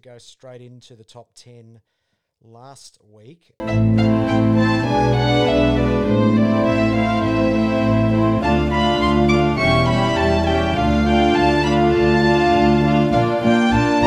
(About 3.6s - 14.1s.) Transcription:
3.67 A1 A2 C4 E4 E5
3.97 A3 C4 E4 C5 F5
4.27 A1 A2 G5
4.57 A3 C4 E4 C5 A5
4.87 B1 B2 G#3 B3 D4 B4 G#5
5.17 G#3 D4 B4 F#5
5.47 B1 B2 E5
5.77 G#3 D4 B4 D5
6.06 A1 A2 C4 E4 C5
6.36 A3 C4 E4 C5 D5
6.66 A1 A2 E5
6.96 A3 C4 E4 C5 F5
7.25 A1 A2 E5
7.54 A3 C4 E4 C5
7.83 A1 A2
8.13 A3 C4 E4 C5
8.43 D2 A3 D4 F4 F5 A5
8.71 A3 D4 F4 F5 B5
9.01 D2 C6
9.29 A3 D4 F4 F5 D6
9.59 E1 E2 G3 C#4 E4 G4 E5 C#6
9.88 G3 C#4 G4 E5 B5
10.17 E1 E2 A5
10.47 G3 C#4 G4 E5 G5
10.76 D2 A3 D4 F4 F5
11.06 A3 D4 F4 F5 G5
11.36 D2 A5
11.64 A3 D4 F4 F5 B5
11.94 D2 A5
12.23 A3 D4 F4 F5
12.54 D2
12.83 A3 D4 F4 F5
13.13 A#1 A#2 A#3 D4 F4 D5 F5
13.42 A#1 A#2 A#3 D4 F4 D5 G5
13.72 A#1 A#2 A#3 D4 F4 D5 A5
14.02 A#1 A#2 A#3 D4 F4 D5 A#5

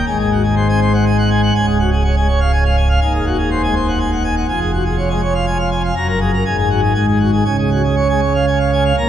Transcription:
0.07 G#1 G#2 G#5
0.19 G#4
0.32 F#4
0.43 G#4
0.56 C5
0.69 C4 G#5
0.81 C5
0.93 F#5
1.06 G#5
1.18 F#5
1.30 G#5
1.43 F#5
1.55 C#1 C#2 G#5
1.66 G#4
1.79 F#4
1.92 G#4
2.04 C#5
2.16 G#3 G#5
2.28 C#5
2.40 F5
2.52 G#5
2.65 F5
2.77 G#5
2.89 F5
3.01 D#1 D#2 G#5
3.14 G#4
3.26 F#4
3.38 G#4
3.51 C5
3.63 G#3 G#5
3.76 C5
3.88 F#5
4.00 G#5
4.12 F#5
4.24 G#5
4.36 F#5
4.48 F1 F2 G#5
4.60 G#4
4.73 F#4
4.85 G#4
4.98 C#5
5.10 G#3 G#5
5.22 C#5
5.35 F5
5.46 G#5
5.59 F5
5.71 G#5
5.84 F5
5.96 F#1 F#2 A#5
6.08 A#4
6.21 G#4
6.33 A#4
6.45 G#1 G#2 G#5
6.57 G#4
6.70 F#4
6.83 G#4
6.94 G#1 G#2 G#5
7.07 G#4
7.20 F#4
7.33 G#4
7.45 C#2 C#3 G#5
7.58 G#4
7.71 F#4
7.84 G#4
7.96 C#5
8.09 G#3 G#5
8.22 C#5
8.34 F5
8.47 G#5
8.60 F5
8.73 G#5
8.85 F5
8.98 A#1 A#2 A#5

